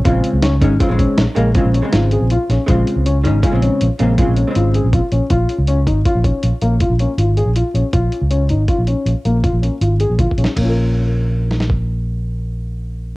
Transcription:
<<
  \new Staff \with { instrumentName = "Grand piano" } { \time 7/4 \key bes \minor \tempo 4 = 160 f'4 des'8 ees'8 f'8 des'4 bes8 f'8 des'8 f'8 aes'8 f'8 des'8 | f'4 des'8 ees'8 f'8 des'4 bes8 f'8 des'8 f'8 aes'8 f'8 des'8 | f'4 des'8 ees'8 f'8 des'4 bes8 f'8 des'8 f'8 aes'8 f'8 des'8 | f'4 des'8 ees'8 f'8 des'4 bes8 f'8 des'8 f'8 aes'8 f'8 des'8 |
<bes des' f' bes'>1.~ <bes des' f' bes'>4 | }
  \new Staff \with { instrumentName = "Hollow-body jazz guitar" } { \clef bass \time 7/4 \key bes \minor <des aes c'>4 r8 <des aes des'>16 r16 <des aes c'>16 <des aes c'>8. r8 <des aes bes>16 r16 <des aes c'>8 r16 <des aes c'>4~ <des aes c'>16 r4 | <des aes c'>4 r8 <des aes des'>16 r16 <des aes des'>16 <des aes c'>8. r8 <des aes c'>16 r16 <des aes c'>8 r16 <des aes c'>4~ <des aes c'>16 r4 | r1. r4 | r1. r4 |
r1. r4 | }
  \new Staff \with { instrumentName = "Fretless electric bass" } { \clef bass \time 7/4 \key bes \minor bes,,8 r16 des,8. aes,,8 r16 bes,,8 r16 bes,,16 r16 bes,,8. bes,,8 r16 aes,,8. bes,,8 r16 bes,,16 r16 | bes,,8 r16 des,8. aes,,8 r16 bes,,8 r16 bes,,16 r16 bes,,8. bes,,8 r16 aes,,8. bes,,8 r16 bes,,16 r16 | bes,,8 r16 des,8. aes,,8 r16 bes,,8 r16 bes,,16 r16 bes,,8. bes,,8 r16 aes,,8. bes,,8 r16 bes,,16 r16 | bes,,8 r16 des,8. aes,,8 r16 bes,,8 r16 bes,,16 r16 bes,,8. bes,,8 r16 aes,,8. bes,,8 r16 bes,,16 r16 |
bes,,1.~ bes,,4 | }
  \new DrumStaff \with { instrumentName = "Drums" } \drummode { \time 7/4 <hh bd>8 hh8 <hh sn>8 <hh bd>8 <hh bd>8 <hh bd>8 <hh sn>8 hh8 <hh bd>8 hh8 <hh sn>8 hh8 hh8 <hh sn>8 | <hh bd>8 hh8 hh8 hh8 <hh bd>8 hh8 hh8 hh8 <hh bd>8 hh8 hh8 hh8 <hh bd>8 hh8 | <hh bd>8 hh8 hh8 <hh bd>8 <hh bd>8 <hh bd>8 hh8 hh8 <hh bd>8 hh8 hh8 hh8 hh8 hh8 | <hh bd>8 hh8 hh8 hh8 <hh bd>8 hh8 hh8 hh8 <hh bd>8 hh8 hh8 hh8 \tuplet 3/2 { <hh bd tommh>16 r16 bd16 hh16 sn16 r16 } |
<bd cymr>4 r4 r8 sn16 sn16 bd4 r4 r4 r4 | }
>>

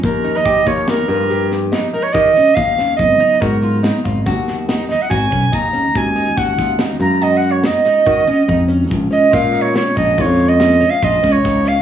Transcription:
<<
  \new Staff \with { instrumentName = "Soprano saxophone" } { \time 7/4 \key ees \minor \tempo 4 = 142 bes'8. ees''8. des''8 bes'8 bes'4 r4 bes'16 des''16 ees''4 f''4 | ees''4 bes'4 r2 r8 ees''16 ges''16 aes''4 bes''4 | aes''4 ges''4 r8 bes''8 \tuplet 3/2 { ees''8 ges''8 des''8 } ees''2~ ees''8 r8 | r8 ees''8 \tuplet 3/2 { f''4 des''8 } des''8 ees''8 \tuplet 3/2 { des''4 ees''8~ ees''4 f''8 ees''4 des''8~ } des''8 f''8 | }
  \new Staff \with { instrumentName = "Twelve-string acoustic guitar" } { \time 7/4 \key ees \minor r8 ees'8 g'8 f'8 ees'8 f'8 g'4 ees'8 ees'8 g'8 des'8 ees'8 des'8 | r8 ees'8 ges'8 f'8 ees'8 f'8 ges'4 ees'8 ees'8 ges'8 des'8 ees'8 des'8 | r8 ees'8 ges'8 f'8 ees'8 f'8 ges'4 ees'8 ees'8 ges'8 des'8 ees'8 des'8 | r8 des'8 f'8 ees'8 des'8 ees'8 f'4 des'8 des'8 f'8 des'8 ees'8 des'8 | }
  \new Staff \with { instrumentName = "Tine electric piano" } { \time 7/4 \key ees \minor <f bes ees' g'>1.~ <f bes ees' g'>4 | <des ges ces' ees'>1.~ <des ges ces' ees'>4 | <ees aes des' ges'>1.~ <ees aes des' ges'>4 | <ees aes des' f'>1.~ <ees aes des' f'>4 | }
  \new Staff \with { instrumentName = "Picked electric bass" } { \clef bass \time 7/4 \key ees \minor ees,4 ees,8 ees,4 g,2 r8 ees8 r8 ees,4 | aes,,8 r8 aes,4. aes,,8 ees,2 aes,,8 ces,8 ees,4 | ees,4 ees,8 ees,4 ges,2 r8 ees8 r8 f,4 | bes,,8 r8 bes,4. bes,,8 f,2 bes,,8 des,8 des,4 | }
  \new DrumStaff \with { instrumentName = "Drums" } \drummode { \time 7/4 <hh bd>8 hh8 <hh bd>8 <hh bd>8 <hh sn>8 hh8 hh8 <hh sn>8 <hh sn>8 hh8 <hh bd>8 hh8 <hh bd>8 <hh sn>8 | <hh bd>8 hh8 <hh bd>8 hh8 <hh sn>8 <hh bd>8 <hh bd sn>8 <hh sn>8 <hh sn>8 <hh sn>8 <hh bd>8 <hh bd>8 <hh bd>8 hh8 | <hh bd>8 hh8 <hh bd>8 <hh bd sn>8 <hh sn>8 hh8 hh8 hh8 <hh sn>8 <hh sn>8 <hh bd>8 hh8 <hh bd>8 hh8 | <hh bd>8 hh8 <hh bd>8 hh8 <hh sn>8 <hh bd>8 <hh bd>8 hh8 <hh sn>8 hh8 <hh bd>8 <hh bd sn>8 <hh bd sn>8 hh8 | }
>>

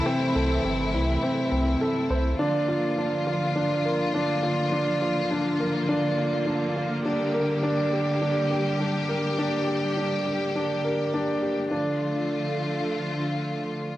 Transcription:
<<
  \new Staff \with { instrumentName = "Grand piano" } { \time 4/4 \key d \minor \tempo 4 = 103 c'8 a'8 c'8 e'8 c'8 c'8 a'8 c''8 | d'8 f'8 d'8 f'8 d'8 bes'8 d'8 f'8 | d'8 f'8 d'8 bes'8 d'8 f'8 d'8 f'8 | d'8 bes'8 d'8 g'8 d'8 g'8 d'8 bes'8 |
d'8 g'8 d'8 g'8 d'8 bes'8 d'8 g'8 | d'8 r2. r8 | }
  \new Staff \with { instrumentName = "String section" } { \clef bass \time 4/4 \key d \minor << { <e e'>1 | <f f'>1~ | <f f'>1 | <g g'>1~ |
<g g'>1 | <d f a f'>1 | } \\ { <c a>1 | <d bes>1~ | <d bes>1~ | <d bes>1~ |
<d bes>1 | r1 | } >> }
  \new Staff \with { instrumentName = "Sub bass" } { \clef bass \time 4/4 \key d \minor r8 c,8 g,,8 c,8 r8 c,8 r8 c,8 | r1 | r1 | r1 |
r1 | r1 | }
>>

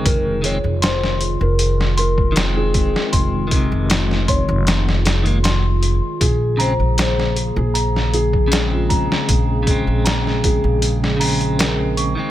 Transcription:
<<
  \new Staff \with { instrumentName = "Felt piano" } { \time 4/4 \key f \phrygian \tempo 4 = 78 bes'8 des''8 c''8. bes'8. bes'8. aes'8. | r4. des''8 r2 | aes'8 c''8 c''8. aes'8. aes'8. f'8. | r4. aes'8 r2 | }
  \new Staff \with { instrumentName = "Celesta" } { \time 4/4 \key f \phrygian aes'8 aes'8 c'''8 aes'8 aes'8 c'''8 aes'8 aes'8 | c'''8 aes'8 aes'8 c'''8 aes'8 aes'8 c'''8 aes'8 | aes'8 bes''8 aes'8 aes'8 bes''8 aes'8 aes'8 bes''8 | aes'8 aes'8 bes''8 aes'8 aes'8 bes''8 bes'8 des'''16 r16 | }
  \new Staff \with { instrumentName = "Ambient pad" } { \time 4/4 \key f \phrygian <ees aes f'>1~ | <ees aes f'>1 | <des bes aes'>1~ | <des bes aes'>1 | }
  \new Staff \with { instrumentName = "Clean electric guitar" } { \clef bass \time 4/4 \key f \phrygian <ees aes c'>8 <ees aes c'>16 r2 r16 <ees aes c'>4~ | <ees aes c'>8 <c ees aes>2 r16 <ees aes bes>16 r4 | r8 <des aes c'>16 r2 r16 <des aes c'>4~ | <des aes c'>8 <des aes c'>2 <des aes c'>4~ <des aes c'>16 <ees aes c'>16 | }
  \new Staff \with { instrumentName = "Upright bass" } { \clef bass \time 4/4 \key f \phrygian f,,8. f,,4 f,,2 r16 | f,,8. f,,4 f,,2 r16 | bes,,8. bes,,4 bes,,2 r16 | bes,,8. bes,,4 bes,,2 r16 | }
  \new DrumStaff \with { instrumentName = "Drums" } \drummode { \time 4/4 <hh bd>8 hh8 <hh sn>16 sn16 hh8 hh16 sn16 hh16 bd16 <hh sn>8 <hh bd>16 sn16 | <hh bd>8 <hh bd>8 <hh sn>16 sn16 <hh bd>8 <hh sn>16 sn16 <hh sn>16 hh16 <hh sn>8 hh8 | <hh bd>8 hh8 <hh sn>16 sn16 hh8 hh16 sn16 hh16 bd16 <hh sn>8 <hh bd>16 sn16 | <hh bd>8 <hh bd>8 <hh sn>16 sn16 <hh bd>8 hh16 sn16 hho16 hh16 <hh sn>8 hh8 | }
>>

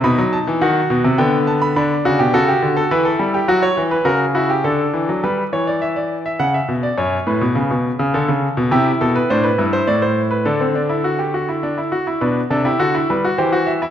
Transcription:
<<
  \new Staff \with { instrumentName = "Grand piano" } { \time 3/4 \key e \minor \tempo 4 = 104 << { b''8 a''8 fis''4 g''8 a''16 b''16 | b''8 fis'16 g'16 a'16 g'8 a'16 b'16 a'8 g'16 | fis'16 cis''8 b'16 ais'8 fis'16 g'16 a'4 | b'8 cis''16 d''16 e''16 d''8 e''16 fis''16 e''8 d''16 |
cis''8 b'4. a'4 | \key g \major g'8 a'16 b'16 c''16 b'8 c''16 d''16 c''8 b'16 | a'2~ a'8 r8 | b'8 a'16 g'16 a'8 b'8 c''8 e''8 | } \\ { dis'4 fis'4 b4 | d'4 fis'4 e'4~ | e'4 fis'8 e'8 d'4 | r2. |
r2. | e'4 d'8 e'4. | d'16 c'16 d'16 e'16 fis'16 g'16 fis'16 e'16 d'16 e'16 fis'16 e'16 | d'8 d'16 e'16 fis'16 e'8 fis'16 g'16 fis'8 e'16 | } >> }
  \new Staff \with { instrumentName = "Grand piano" } { \clef bass \time 3/4 \key e \minor b,16 fis8 e16 dis8 b,16 c16 d4 | d8 cis16 b,16 cis8 d8 e8 g8 | fis8 e8 cis4 d8 e16 fis16 | g8 e4. cis8 b,8 |
fis,8 a,16 b,16 cis16 b,8 cis16 d16 cis8 b,16 | \key g \major c8 b,8 a,8 g,8 a,4 | d2~ d8 r8 | b,8 c8 d8 g8 e4 | }
>>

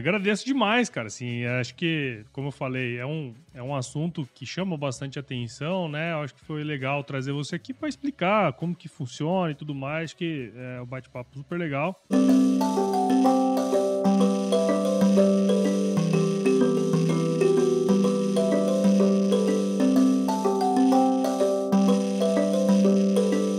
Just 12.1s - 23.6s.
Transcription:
<<
  \new Staff \with { instrumentName = "Kalimba" } { \time 12/8 \key g \major \tempo 4. = 125 << { a'8 e''4. r8 fis''4 g''4. d''4~ | d''8 b'4. r8 c''4 d''4. a'4~ | a'8 g'4. r8 a'4 b'4. fis'4~ | fis'8 b'4. r8 c''4. r4 a'4~ |
a'8 e''4. r8 fis''4 g''4. d''4~ | d''8 b'4. r8 c''4. r4 a'4 | } \\ { c'4 r8 e''4 r8 c'4 r8 e''4 r8 | g4 r8 b'4 r8 g4 r8 b'4 r8 | e4 r8 g'4 r8 e4 r8 g'4 r8 | g4 r8 b'4 r8 g4 r8 b'4 r8 |
c'4 r8 e''4 r8 c'4 r8 e''4 r8 | g4 r8 b'4 r8 g4 r8 b'4 r8 | } >> }
  \new Staff \with { instrumentName = "Kalimba" } { \time 12/8 \key g \major << { d''4 r8 a''8 g''4. g''4 d''4. | g''4 r8 e''8 d''4. d''4 a'4. | r4. c'8 b'4. b'4 fis'4. | b'4 r8 e''8 d''4. d''4 a'4. |
d''4 r8 a''8 g''4. g''4 d''4. | g''4 r8 e''8 d''4. d''4 a'4. | } \\ { r8 c'4 r8 g'4 r8 c''4 r8 g'4 | r8 g4 r8 d'4 r8 g'4 r8 d'4 | r8 e4 r8 b4 r8 e'4 r8 b4 | r8 g4 r8 d'4 r8 g'4 r8 d'4 |
r8 c'4 r8 g'4 r8 c''4 r8 g'4 | r8 g4 r8 d'4 r8 g'4 r8 d'4 | } >> }
>>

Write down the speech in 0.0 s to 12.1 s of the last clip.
Agradeço demais, cara. Assim, acho que, como eu falei, é um, é um assunto que chama bastante atenção, né? Acho que foi legal trazer você aqui para explicar como que funciona e tudo mais. Acho que é um bate-papo super legal.